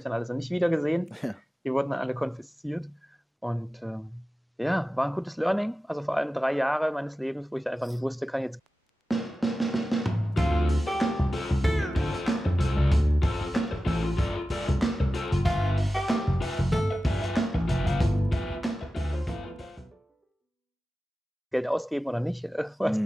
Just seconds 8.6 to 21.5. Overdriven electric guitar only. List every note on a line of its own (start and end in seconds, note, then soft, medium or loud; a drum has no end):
10.36 10.66 F4 medium
10.36 10.67 A4 medium
10.36 10.67 C5 medium
10.87 muted overdriven electric guitar stroke medium
11.01 muted overdriven electric guitar stroke soft
11.33 11.49 F4 medium
11.33 11.50 A4 medium
11.33 11.49 C5 medium
11.50 muted overdriven electric guitar stroke soft
11.64 muted overdriven electric guitar stroke soft
11.82 muted overdriven electric guitar stroke soft
11.95 12.12 F4 medium
11.95 12.13 A4 medium
11.95 12.12 C5 medium
12.13 12.27 F4 medium
12.13 12.27 A4 medium
12.13 12.26 C5 medium
12.28 muted overdriven electric guitar stroke soft
12.45 muted overdriven electric guitar stroke medium
12.59 12.76 F4 medium
12.59 12.76 A4 medium
12.59 12.76 C5 medium
12.77 12.91 F4 medium
12.77 12.90 A4 medium
12.77 12.90 D5 medium
13.22 13.43 F4 medium
13.22 13.44 A4 loud
13.22 13.44 C5 medium
13.54 muted overdriven electric guitar stroke soft
13.71 muted overdriven electric guitar stroke medium
13.85 14.07 F4 medium
13.85 14.04 A4 medium
13.85 14.02 C5 medium
14.04 muted overdriven electric guitar stroke soft
14.17 14.38 F4 medium
14.17 14.36 A4 medium
14.17 14.36 D5 medium
14.36 muted overdriven electric guitar stroke soft
14.51 14.67 F4 medium
14.51 14.67 A4 medium
14.51 14.68 D5 medium
14.68 muted overdriven electric guitar stroke soft
15.00 muted overdriven electric guitar stroke medium
15.14 15.35 F4 medium
15.14 15.32 A4 medium
15.14 15.31 C5 medium
15.32 muted overdriven electric guitar stroke soft
15.45 15.75 F4 medium
15.45 15.75 B4 medium
15.45 15.76 E5 medium
15.95 muted overdriven electric guitar stroke medium
16.09 muted overdriven electric guitar stroke soft
16.41 16.58 F4 medium
16.41 16.58 B4 medium
16.41 16.57 E5 medium
16.58 muted overdriven electric guitar stroke soft
16.73 muted overdriven electric guitar stroke soft
16.91 muted overdriven electric guitar stroke soft
17.05 17.21 F4 medium
17.05 17.22 B4 medium
17.05 17.21 E5 medium
17.22 17.36 F4 medium
17.22 17.36 B4 medium
17.22 17.35 E5 medium
17.37 muted overdriven electric guitar stroke soft
17.54 muted overdriven electric guitar stroke soft
17.68 17.85 F4 medium
17.68 17.85 B4 medium
17.68 17.86 E5 medium
17.86 18.00 F4 medium
17.86 18.00 B4 medium
17.86 17.99 F5 medium
18.32 18.52 F4 medium
18.32 18.53 B4 medium
18.32 18.53 E5 loud
18.64 muted overdriven electric guitar stroke soft
18.81 muted overdriven electric guitar stroke soft
18.95 19.16 F4 medium
18.95 19.13 B4 medium
18.95 19.12 E5 medium
19.13 muted overdriven electric guitar stroke medium
19.27 19.48 F4 medium
19.27 19.45 B4 medium
19.27 19.45 F5 medium
19.45 muted overdriven electric guitar stroke soft
19.59 19.75 F4 medium
19.59 19.76 B4 medium
19.59 19.76 F5 medium
19.77 muted overdriven electric guitar stroke medium